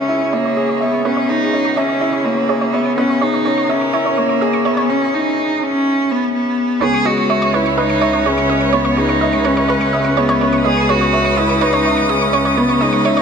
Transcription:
Already playing: C#2 C#3 B3 C#4 G#4 C#5 E5
0.09 E4 D#5
0.21 C#6
0.33 A#3 C#4 C#5
0.45 C#5
0.57 G#4 C#5
0.69 C#6
0.81 B3 D#5 E5
0.94 C#6
1.05 B3 C#4 C#5
1.17 C#5
1.29 D#4 G#4 C#5
1.41 C#6
1.53 C#4 D#5
1.65 C#6
1.77 C#4 C#5 E5
1.89 C#5
2.01 E4 C#5
2.13 C#6
2.25 A#3 C#4 D#5
2.37 C#6
2.49 G#4 C#5
2.61 C#5
2.73 B3 C#5 E5
2.86 C#6
2.98 B3 C#4 D#5
3.09 C#6
3.21 D#4 G#4 C#5
3.34 C#5
3.45 C#4 C#5
3.58 C#6
3.67 C#4 A#4 D#5 E5
3.81 C#6
3.93 E4 C#5
4.06 C#5
4.17 A#3 C#4 C#5
4.29 C#6
4.41 G#4 D#5
4.53 C#6
4.65 B3 C#5 E5
4.77 C#5
4.89 C#4
5.14 D#4
5.63 C#4
6.11 B3
6.35 B3
6.80 C#2 C#3 B3 G#4 C#5
6.90 C#4 C#6
7.01 B4 C#5
7.05 F#4 G#4 D#5
7.18 C#6
7.30 C#5 E5
7.42 C#5
7.54 E4 B4 C#5
7.66 C#6
7.77 D#4 B4 D#5
7.90 C#6
8.01 C#5 E5
8.13 C#5
8.26 C#4 G#4 C#5
8.38 C#6
8.49 C#4 D#5
8.61 C#6
8.73 B3 C#5
8.85 C#5
8.97 D#4 G#4 C#5
9.09 C#6
9.21 D#5 E5
9.33 C#6
9.45 C#4 B4 C#5
9.57 C#5
9.68 B4 C#5
9.81 C#6
9.93 D#5 E5
10.05 C#6
10.17 B3 G#4 C#5
10.29 C#5
10.41 C#4 C#5
10.53 C#6 D#6
10.65 B3 G#4 D#5
10.77 C#6
10.89 F#4 G#4 C#5
11.01 C#5
11.13 C#5 E5
11.25 C#6
11.37 E4 B4 D#5
11.49 C#6
11.61 D#4 B4 C#5
11.73 C#5
11.85 C#5 E5
11.97 C#6
12.03 D#4
12.09 C#4 G#4 D#5
12.21 C#6
12.33 C#4 C#5
12.45 C#5
12.57 B3 C#5
12.69 C#6
12.81 D#4 G#4 D#5
12.93 C#6
13.05 C#5 E5
13.17 C#5

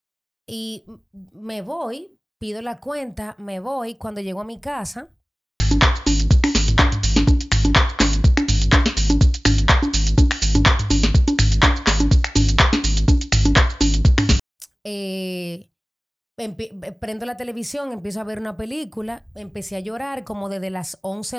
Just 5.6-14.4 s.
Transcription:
5.60 G#1
5.71 closed hi-hat, high conga, shaker
5.82 kick, clap, shaker
5.96 shaker
6.06 G#1, open hi-hat, high conga, shaker
6.20 closed hi-hat, shaker
6.31 kick, shaker
6.44 finger snap, open hi-hat, high conga, shaker
6.55 G#1, snare, open hi-hat, shaker
6.68 closed hi-hat, mid tom, shaker
6.79 kick, clap, high conga, shaker
6.92 closed hi-hat, mid tom, shaker
7.03 G#1, open hi-hat, shaker
7.16 snare, closed hi-hat, high conga, shaker
7.27 kick, high conga, shaker
7.41 closed hi-hat, shaker
7.52 G#1, finger snap, mid tom, open hi-hat, shaker
7.65 closed hi-hat, high conga, shaker
7.76 kick, clap, shaker
7.89 shaker
8.00 G#1, snare, clap, open hi-hat, high conga, shaker
8.13 closed hi-hat, shaker
8.24 kick, shaker
8.37 finger snap, closed hi-hat, high conga, shaker
8.48 G#1, mid tom, open hi-hat, shaker
8.62 closed hi-hat, shaker
8.72 kick, clap, high conga, shaker
8.86 snare, closed hi-hat, shaker
8.97 G#1, open hi-hat, shaker
9.10 closed hi-hat, high conga, shaker
9.21 kick, shaker
9.34 closed hi-hat, shaker
9.45 G#1, finger snap, mid tom, open hi-hat, high conga, shaker
9.58 closed hi-hat, shaker
9.69 kick, clap, shaker
9.82 high conga, shaker
9.94 G#1, open hi-hat, shaker
10.07 closed hi-hat, shaker
10.18 kick, high conga, shaker
10.31 finger snap, open hi-hat, shaker
10.42 G#1, open hi-hat, shaker
10.55 closed hi-hat, mid tom, high conga, shaker
10.66 kick, clap, shaker
10.79 closed hi-hat, mid tom, shaker
10.90 G#1, open hi-hat, high conga, shaker
11.03 snare, closed hi-hat, shaker
11.15 kick, shaker
11.28 closed hi-hat, high conga, shaker
11.39 G#1, finger snap, mid tom, open hi-hat, shaker
11.52 closed hi-hat, shaker
11.63 kick, clap, high conga, shaker
11.76 shaker
11.87 G#1, snare, clap, open hi-hat, shaker
12.00 closed hi-hat, high conga, shaker
12.11 kick, shaker
12.24 finger snap, closed hi-hat, shaker
12.36 G#1, mid tom, open hi-hat, high conga, shaker
12.49 closed hi-hat, shaker
12.59 kick, clap, shaker
12.73 snare, closed hi-hat, high conga, shaker
12.84 G#1, open hi-hat, shaker
12.97 closed hi-hat, shaker
13.08 kick, high conga, shaker
13.21 closed hi-hat, shaker
13.32 G#1, finger snap, mid tom, open hi-hat, shaker
13.45 closed hi-hat, high conga, shaker
13.56 kick, clap, shaker
13.70 shaker
13.81 G#1, open hi-hat, high conga, shaker
13.94 closed hi-hat, shaker
14.05 kick, shaker
14.18 finger snap, mid tom, open hi-hat, high conga, shaker
14.29 G#1, kick, snare, open hi-hat, high tom, shaker

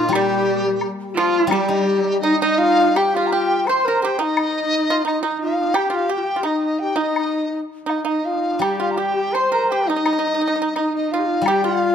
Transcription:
Already playing: A#2 D#4 F4
0.09 G3 G4
0.13 G3 G4, high woodblock
0.81 high woodblock
1.09 G4
1.15 F3 F4
1.47 G3
1.51 G3 G4, high woodblock
1.68 D#4
2.20 D#4 D#5
2.39 D#4 D#5
2.58 F4 F5
2.95 G4 G5, high woodblock
3.15 F4 F5
3.26 A#5
3.32 G4 G5
3.67 C5 C6, high woodblock
3.85 A#4 A#5
4.01 G4 A#4 G5
4.19 D#4 D#5
4.37 high woodblock
4.90 F4
5.05 D#4 D#5, high woodblock
5.22 D#4 F4 D#5
5.41 F4 F5
5.74 G4 G5, high woodblock
5.90 F4 G5
5.95 F5
6.09 G4 G5
6.18 F4
6.24 G4
6.36 F4
6.43 D#4 D#5, high woodblock
6.79 G4 G5
6.96 D#4 D#5
7.16 high woodblock
7.86 D#4 D#5, high woodblock, low woodblock
8.03 D#4 D#5 F5
8.24 F4 F5
8.59 G3 G4 G5, high woodblock
8.80 F4 F5
8.90 A#5
8.96 G4 G5
9.34 C5 C6, high woodblock
9.52 A#4 A#5
9.69 G4 G5
9.87 D#4 D#5
9.96 D#4
10.06 D#4, high woodblock
10.13 D#4
10.19 D#4
10.27 D#4
10.35 D#4
10.41 D#4
10.48 D#4
10.56 D#4
10.62 D#4
10.76 D#4 D#5, high woodblock
10.94 D#4 D#5
11.11 F4 F5
11.19 G4
11.26 F4
11.42 G3 G5
11.46 G4, high woodblock
11.64 F4 F5
11.68 F4

